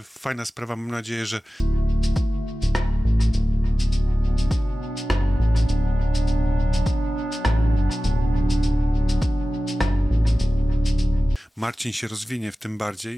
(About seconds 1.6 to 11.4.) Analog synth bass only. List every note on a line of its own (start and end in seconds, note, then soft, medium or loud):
1.60 2.13 D1 loud
2.62 3.02 D1 loud
3.04 3.31 A1 medium
3.33 4.49 D1 loud
5.10 5.36 F#1 loud
5.39 5.66 A1 medium
5.69 6.84 D1 loud
7.45 7.76 A1 loud
7.75 7.89 F#1 medium
8.04 9.19 D1 loud
9.81 10.07 F#1 loud
10.10 10.36 A1 medium
10.40 11.36 D1 loud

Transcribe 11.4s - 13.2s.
Marcin się rozwinie w tym bardziej